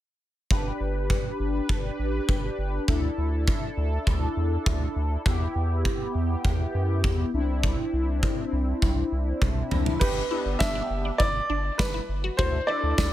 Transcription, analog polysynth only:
0.51 2.84 D4 medium
0.51 2.84 G4 medium
0.51 2.84 B4 medium
2.88 5.22 D4 medium
2.88 5.22 E4 medium
2.88 5.22 A4 medium
5.26 7.30 B3 medium
5.26 7.30 E4 medium
5.26 7.30 G4 medium
7.34 9.97 C4 medium
7.34 9.97 D4 medium
7.34 9.97 E4 medium
10.01 10.21 B3 medium
10.01 10.21 D4 medium
10.01 10.21 G4 medium
10.31 11.11 B3 medium
10.31 11.11 D4 medium
10.31 11.11 G4 medium
12.39 12.59 D4 medium
12.39 12.59 E4 medium
12.39 12.59 A4 medium
12.68 13.13 D4 medium
12.68 13.13 E4 medium
12.68 13.13 A4 medium

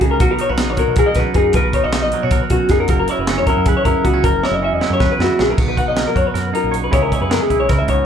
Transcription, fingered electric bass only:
0.01 0.18 C#2 medium
0.20 0.37 B1 loud
0.50 0.69 B1 loud
0.69 0.77 A#1 medium
0.88 1.05 B2 medium
1.16 1.25 B2 medium
1.35 1.52 F#2 medium
1.54 1.72 B1 loud
1.85 2.05 B1 medium
2.05 2.13 A#1 medium
2.24 2.40 B2 medium
2.51 2.59 B2 medium
2.70 2.87 F#2 medium
2.89 3.06 F#1 medium
3.19 3.40 F#1 medium
3.40 3.47 E1 medium
3.57 3.74 F#2 medium
3.86 3.94 F#2 medium
4.05 4.22 C#2 medium
4.24 4.41 F#1 loud
4.51 4.71 F#1 medium
4.71 4.80 E1 medium
4.90 5.08 F#2 medium
5.19 5.28 F#2 medium
5.40 5.57 A#1 medium
5.58 5.84 B1 medium
5.88 6.05 B1 medium
6.16 6.24 F#2 medium
6.34 6.52 F#2 medium
6.64 6.83 A#1 medium
6.83 6.92 B1 medium
6.92 7.18 C#2 medium
7.21 7.38 F#2 medium
7.51 7.68 B1 medium
7.69 7.78 C#3 medium
7.82 8.05 C#2 medium

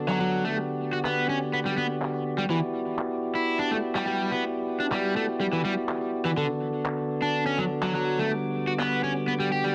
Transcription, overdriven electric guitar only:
0.08 0.19 F#3 medium
0.20 0.43 F#3 medium
0.45 0.56 A3 medium
0.93 0.98 F#4 medium
1.05 1.28 B3 medium
1.29 1.37 C#4 medium
1.54 1.58 B3 medium
1.66 1.74 G3 medium
1.78 1.86 B3 medium
2.38 2.43 G3 medium
2.50 2.58 E3 medium
3.35 3.58 E4 medium
3.59 3.71 D4 medium
3.71 3.76 A3 medium
3.95 4.06 G3 medium
4.07 4.30 G3 medium
4.32 4.43 B3 medium
4.80 4.85 D4 medium
4.92 5.15 G3 medium
5.16 5.24 A3 medium
5.41 5.45 G3 medium
5.53 5.61 E3 medium
5.65 5.73 G3 loud
6.25 6.30 E3 loud
6.37 6.45 D3 loud
7.22 7.45 D4 medium
7.46 7.58 C#4 medium
7.58 7.63 F#3 medium
7.83 7.93 F#3 medium
7.95 8.18 F#3 medium
8.19 8.30 A3 medium
8.67 8.72 F#4 medium
8.80 9.02 B3 medium
9.04 9.11 C#4 medium
9.28 9.32 B3 medium
9.40 9.48 G3 medium
9.52 9.63 G4 medium
9.64 9.74 G3 medium

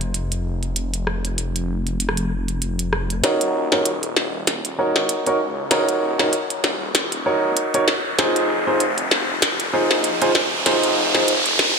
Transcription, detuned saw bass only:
0.00 3.21 F1 medium
3.24 3.39 D#1 loud
3.41 3.70 D#1 medium
3.73 4.63 D#1 loud
4.65 4.93 D#1 medium
4.96 5.38 G#1 loud
5.41 5.86 C#2 loud
5.89 6.31 D#1 medium
6.64 7.55 D#1 medium
8.18 8.33 F1 loud
8.36 8.64 F1 medium
8.67 9.57 F1 loud
9.60 9.88 F1 medium
9.91 10.33 A#1 loud
10.35 10.81 D#1 loud
10.84 11.26 F1 loud
11.28 11.74 F1 loud

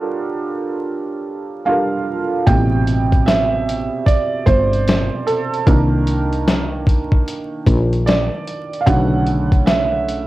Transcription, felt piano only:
0.00 1.61 G3 medium
0.00 1.62 D4 medium
0.00 1.63 F4 medium
0.00 1.64 A4 medium
0.00 1.65 A#4 medium
0.00 2.48 C#5 soft
0.00 2.48 F#5 medium
1.65 2.46 G3 soft
1.65 2.46 D4 soft
1.65 2.47 F4 soft
1.65 2.48 A4 soft
1.65 2.49 F5 medium
1.70 2.48 A#4 soft
2.46 5.64 B2 medium
2.46 5.63 C3 medium
2.46 5.63 G3 soft
2.46 3.29 G5 loud
3.26 4.02 E5 medium
4.06 4.44 D5 medium
4.46 5.29 C5 loud
5.27 5.64 A4 medium
5.67 8.83 D#3 medium
5.67 8.83 A#3 soft
5.67 8.84 D4 medium
5.67 7.23 A#4 medium
8.06 8.84 D5 medium
8.81 8.86 F5 medium
8.86 10.27 C#3 medium
8.86 10.27 D3 medium
8.86 10.27 A3 soft
8.86 9.69 F#5 medium
9.66 10.27 E5 medium

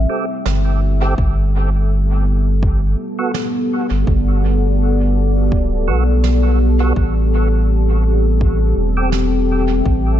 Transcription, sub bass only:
0.46 1.15 G1 medium
1.18 2.96 G1 medium
3.91 4.05 G1 medium
4.07 5.51 G1 medium
5.52 5.89 D1 medium
5.88 6.93 B1 medium
6.96 8.74 A1 medium
8.77 9.82 E1 medium
9.86 10.19 A1 medium

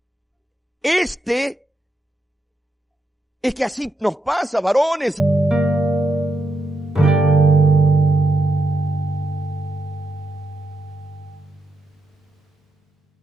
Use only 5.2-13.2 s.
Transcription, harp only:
5.20 6.94 G2 medium
5.20 6.96 D3 soft
5.20 7.06 G3 soft
5.51 7.00 A#3 soft
6.95 11.25 G2 soft
6.95 11.27 D3 soft
7.00 11.30 A#3 soft
7.00 11.32 D4 soft
7.05 11.34 G4 soft
7.05 11.37 D5 soft

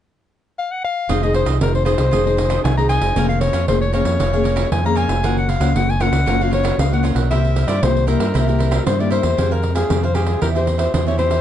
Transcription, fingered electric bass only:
1.09 1.42 F1 medium
1.46 1.58 C2 medium
1.61 1.94 F1 loud
1.98 2.10 C2 medium
2.12 2.57 F1 loud
2.64 2.98 C2 medium
3.01 3.13 F1 medium
3.15 3.49 F1 loud
3.53 3.65 F2 medium
3.68 4.01 F1 loud
4.05 4.17 F2 medium
4.19 4.64 F1 medium
4.72 5.05 F2 medium
5.08 5.23 F1 medium
5.23 5.56 F#1 loud
5.60 5.72 C#2 medium
5.75 6.08 F#1 loud
6.11 6.24 C#2 medium
6.26 6.71 F#1 medium
6.78 7.12 C#2 medium
7.15 7.30 B1 medium
7.30 7.64 C2 medium
7.67 7.79 G2 medium
7.82 8.16 C2 loud
8.19 8.31 G2 medium
8.35 8.79 C2 medium
8.86 9.20 G2 medium
9.23 9.35 E2 medium
9.38 9.82 F2 medium
9.90 10.34 F2 medium
10.42 10.86 E2 medium
10.94 11.38 E2 medium

